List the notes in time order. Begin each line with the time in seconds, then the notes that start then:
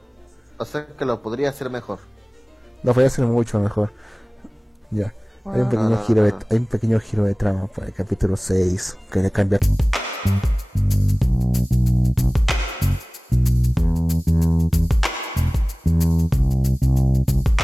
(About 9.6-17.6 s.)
9.62 G1, kick, cabasa
9.80 kick, cabasa
9.94 clap, cabasa
10.13 cabasa
10.25 G2, cabasa
10.44 kick, cabasa
10.59 cabasa
10.75 G1, cabasa
10.91 cabasa
11.09 cabasa
11.21 B1, kick, cabasa
11.41 cabasa
11.55 cabasa
11.71 B1, cabasa
11.86 cabasa
12.05 cabasa
12.17 B1, kick, cabasa
12.35 kick, cabasa
12.49 kick, clap, cabasa
12.68 cabasa
12.82 F#1, cabasa
13.00 cabasa
13.14 cabasa
13.32 B1, cabasa
13.46 cabasa
13.64 cabasa
13.77 E2, kick, cabasa
13.96 cabasa
14.10 cabasa
14.27 E2, cabasa
14.42 cabasa
14.60 cabasa
14.73 E2, kick, cabasa
14.91 kick, cabasa
15.04 clap, cabasa
15.23 cabasa
15.36 E1, cabasa
15.54 kick, cabasa
15.69 cabasa
15.86 E2, cabasa
16.01 cabasa
16.19 cabasa
16.32 C2, kick, cabasa
16.51 cabasa
16.65 cabasa
16.82 C2, cabasa
16.97 cabasa
17.14 cabasa
17.28 C2, kick, cabasa
17.46 kick, cabasa
17.60 kick, clap, cabasa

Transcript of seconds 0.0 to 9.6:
O sea que lo podría hacer mejor. Lo podría hacer mucho mejor. Ya. Hay un pequeño Ah. giro de, hay un pequeño giro de trama para el capítulo 6 que le cambia